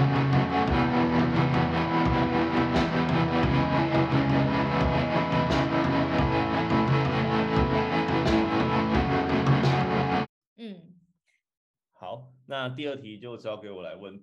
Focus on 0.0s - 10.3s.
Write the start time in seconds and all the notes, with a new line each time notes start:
Already playing: E1 F#2
0.00 C#3 F#3 A3 C#4 F#4
0.15 F#3 A3 C#4 F#4, mid tom
0.33 F#3 A3 C#4 F#4, floor tom
0.51 F#3 A3 C#4 F#4
0.68 E1 E2 B2 E3 G3 B3 E4, kick, floor tom
1.02 E3 G3 B3 E4
1.19 E3 G3 B3 E4, floor tom
1.36 E1 E2 B2 E3 G3 B3 E4, mid tom
1.54 floor tom
1.70 E3 G3 B3 E4
1.88 E3 G3 B3 E4
2.05 B1, kick, floor tom
2.22 E3 G3 B3 E4
2.39 E3 G3 B3 E4
2.57 floor tom
2.74 E1 E2 B2 E3 G3 B3 E4, kick, snare
2.90 E3 G3 B3 E4
3.08 E3 G3 B3 E4, floor tom
3.25 E3 G3 B3 E4
3.43 C#2 C#3 E3 G#3 C#4 E4, kick, floor tom
3.77 E3 G#3 C#4 E4
3.94 G#3 C#4 E4, floor tom
4.11 C#2 C#3 E3 G#3 C#4 E4, mid tom
4.30 floor tom
4.45 E3 G#3 C#4 E4
4.64 G#3 C#4 E4
4.81 E2, kick, floor tom
4.97 G#3 C#4 E4
5.14 E3 G#3 C#4 E4
5.32 B1, floor tom
5.49 C#3 E3 G#3 C#4 E4, kick, snare
5.66 G#3 C#4 E4
5.84 E3 G#3 C#4 E4, floor tom
6.02 G#3 C#4 E4
6.18 A1 A2 E3 A3 C#4 E4, kick, floor tom
6.54 E3 A3 C#4 E4
6.70 A3 C#4 E4, floor tom
6.87 A1 A2 E3 A3 C#4 E4, mid tom
7.05 floor tom
7.22 E3 A3 C#4 E4
7.39 A3 C#4 E4
7.56 E2, kick, floor tom
7.73 A3 C#4 E4
7.90 E3 A3 C#4 E4
8.08 floor tom
8.25 G1 A2 E3 A3 C#4 E4, kick, snare
8.42 A3 C#4 E4
8.58 E3 A3 C#4 E4, floor tom
8.76 A3 C#4 E4
8.94 F#1 F#2 C#3 F#3 A3 C#4 F#4, kick, floor tom
9.28 F#3 A3 C#4 F#4, floor tom
9.45 F#3 A3 C#4 F#4, floor tom, mid tom
9.63 F#1 F#2 C#3 F#3 A3 C#4 F#4, snare, mid tom
9.81 floor tom
9.97 F#3 A3 C#4 F#4
10.14 F#3 A3 C#4 F#4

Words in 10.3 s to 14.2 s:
嗯。好，那第二题就交给我来问。